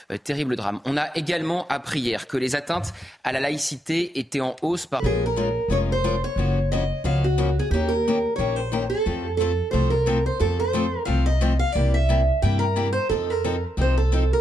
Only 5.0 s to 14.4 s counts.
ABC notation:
X:1
M:4/4
L:1/16
Q:"Swing" 1/4=178
K:Bbm
V:1 name="Steel-string acoustic guitar"
A2 B6 d2 c4 d2- | d4 e4 f2 G4 A2 | =G2 B6 d2 c4 =A2- | =A4 A4 c2 B4 c2 |
=A2 c6 f2 e4 f2 | =d2 =e6 =g2 B4 c2 | =A2 B4 z2 c2 A4 B2 |]
V:2 name="Steel-string acoustic guitar"
[F,A,DFB]2 z2 [F,A,DFB] z3 [F,A,DFB]2 z2 [F,A,DFB] z3 | [D,F,B,DG]2 z2 [D,F,B,DG] z3 [D,F,B,DG]2 z2 [D,F,B,DG] z3 | [E,B,D=GB]2 z2 [E,B,DGB] z3 [E,B,DGB]2 z2 [E,B,DGB] z3 | [F,=A,CF=A]2 z2 [F,A,CFA] z3 [F,A,CFA]2 z2 [F,A,CFA] z3 |
[F,=A,CF=A]2 z2 [F,A,CFA] z3 [F,A,CFA]2 z2 [F,A,CFA] z3 | [C,=G,B,=E=G]2 z2 [C,G,B,EG] z3 [C,G,B,EG]2 z2 [C,G,B,EG] z3 | [F,CE=A]2 z2 [F,CEA] z3 [F,CEA]2 z2 [F,CEA] z3 |]
V:3 name="Upright bass" clef=bass
B,,,8 F,,,8 | G,,,8 D,,8 | E,,8 B,,,8 | F,,8 C,,8 |
F,,8 C,,8 | C,,8 =G,,8 | F,,8 C,,8 |]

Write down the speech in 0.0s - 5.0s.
euh, terrible drame. On a également appris hier que les atteintes à la laïcité étaient en hausse par